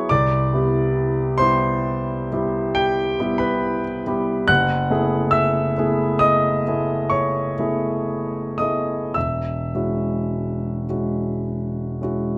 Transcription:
Already playing: F#3 B3 E4 G#4 B4 C#5 B5 C#6
0.09 C2 D5 D6
0.53 G3 B3 E4 G4
1.38 G3 B3 E4 G4 C5 C6
2.32 G3 B3 E4 G4
2.75 G4 G5
3.20 G3 B3 E4 G4
3.38 B4 B5
4.07 G3 B3 E4 G4
4.48 F#1 F#5 F#6
4.90 A3 B3 E4 G#4
5.31 E5 E6
5.78 A3 B3 E4 G#4
6.19 D#5 D#6
6.68 A3 B3 E4 G#4
7.10 C#5 C#6
7.59 A3 B3 E4 G#4
8.58 A3 B3 E4 G#4 D#5 D#6
9.14 E1 E5 E6
9.75 G#3 C#4 E4 F#4
10.89 G#3 C#4 E4 F#4
12.01 G#3 C#4 E4 F#4

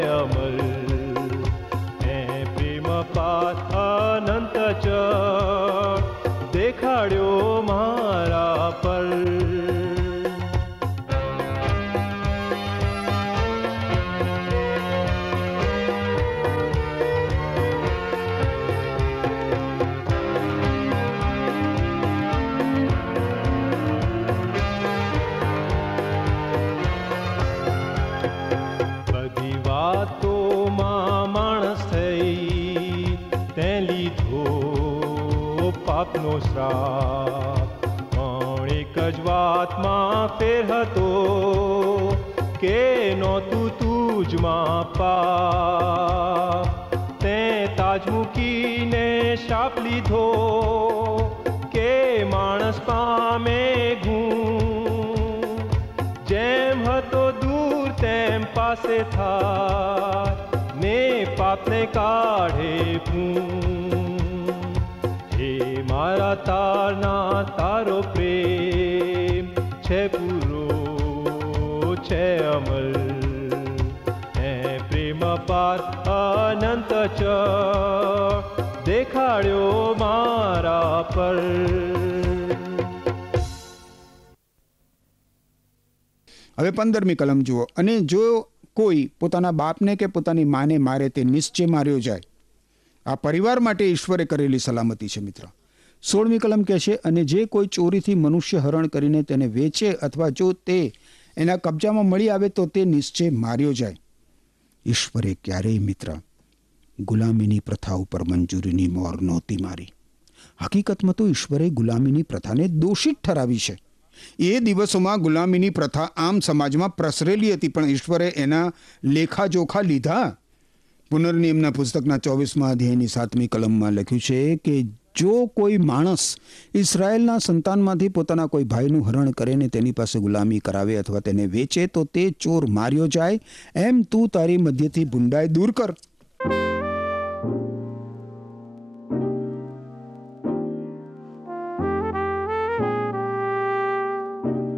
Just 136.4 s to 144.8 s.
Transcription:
136.44 F2 A3 C4 D#4 G4
136.49 C5
136.81 D5
137.43 A#2 G#3 C4 C#4
137.47 F4 G4
137.52 D4
139.10 C3 A#3 D4 D#4
139.15 F#4
139.21 G4
140.44 D#3 A#3 C4 D4 F4
140.48 G4
141.47 F4
141.78 F2 A3 C4 D#4 G4
142.02 A4
142.13 G4
142.47 A4
142.68 A#4
142.78 A#2 G#3 C4 D4 F4 G#4
142.82 G5
143.13 G4
144.43 C3 A#3 D4 D#4
144.48 F#4
144.54 G4

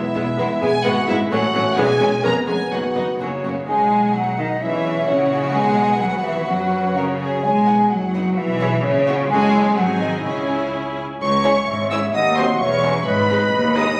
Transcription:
Already playing: G#3 B3 E4 E5
0.14 E1 E2 G#3 B3 E4
0.38 E1 E2 G#3 B3 E4
0.62 E1 E2 G#3 B3 E4 G#4 G#5
0.84 G#1 G#2 G#3 B3 E4 F#4 F#5
1.08 G#1 G#2 G#3 B3 E4 E5
1.31 A1 A2 F#3 A3 C#4 F#4 F#5
1.54 A1 A2 F#3 A3 C#4
1.77 E1 E2 E3 G#3 C#4 G#4 G#5
2.00 E1 E2 E3 G#3 C#4
2.23 F1 F2 G#3 B3 C#4 A#4 A#5
2.46 F1 F2 G#3 B3 C#4 G#4 G#5
2.71 F#1 F#2 D#3 B3 D#4 F#4 F#5
2.95 F#1 F#2 D#3 B3 D#4 F#4
3.20 F#1 F#2 C#3 F#3 A#3 C#4 F#4 C#5
3.44 F#1 F#2 F#3 A#3 C#4 F#4
3.68 B1 G#3 D#4 G#4 F#5 G#5
4.15 F#3 F#4 F#5
4.38 D#3 D#4 D#5
4.62 E3 C#4 E4 G#4 E5
5.08 A#1 C#3 C#4 F#4 C#5 F#5
5.53 B1 G#3 B3 D#4 G#4 G#5
6.00 D#2 F#3 F#4 B4 F#5
6.23 E3 E4 E5
6.47 F#2 F#3 C#4 F#4 F#5
6.96 C#3 C#4 A#4 C#5
7.19 G#4
7.42 B1 G#3 G#4 G#5
7.66 B3 D#4 B4 F#5
7.89 F#1 F#3 F#4 F#5
8.14 B3 D#4 B4 F#5
8.36 B1 E3 E4 E5
8.61 C#4 E4 G#4 C#5
8.82 A#1 C#3 C#4 C#5
9.08 C#4 E4 F#4 C#5
9.29 F#1 G#3 C#4 F#4 G#4 A4 C#5 G#5
9.54 E4
9.76 G#1 F#3 C4 D#4 F#4 G#4 F#5 G#5
9.99 D#3 D#4 D#5
10.23 C#2 C#3 C#4 E4 G#4 C#5 G#5
11.20 C#2 C#5 C#6
11.44 G#3 C#4 E4 G#4 C#5
11.67 G#1 G#2 E5
11.90 G#3 C#4 E4 G#4 C#5 E5 E6
12.14 D#2 D#5 F#5 D#6
12.36 F#3 C4 F#4 C5 C6
12.58 E1 E2 C#5 E5 C#6
12.83 G#3 C#4 E4 G#4
13.06 G#1 G#2 B4 D#5 B5
13.29 G#3 D#4 B4
13.53 D#2
13.76 G#3 D#4 B4 D#5 D#6

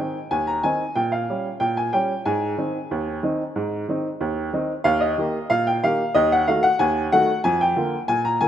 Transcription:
Already playing: G5
0.00 D#3 C4 D#4
0.31 D#2 G#5
0.47 A#5
0.63 D#3 C4 D#4 G#5
0.96 A#2 G5
1.12 F5
1.30 G3 C#4
1.60 A#2 G5
1.77 G#5
1.93 G3 C#4 G5
2.26 G#2 G#5
2.58 D#3 C4 D#4
2.91 D#2
3.23 D#3 C4 D#4
3.56 G#2
3.88 D#3 C4 D#4
4.21 D#2
4.53 D#3 C4 D#4
4.84 D#2 F5
5.00 D#5
5.18 D#3 A#3 G4
5.50 A#2 F5
5.67 G5
5.83 D#3 A#3 G4 F5
6.15 D#2 D#5
6.32 F#5
6.48 D#3 A3 F#4 F5
6.63 F#5
6.79 D#2 G#5
7.12 D#3 A3 F#4 F#5
7.44 F2 G#5
7.61 G5
7.76 D3 A#3 F4
8.08 A#2 G#5
8.25 A#5
8.41 D3 A#3 F4 G#5

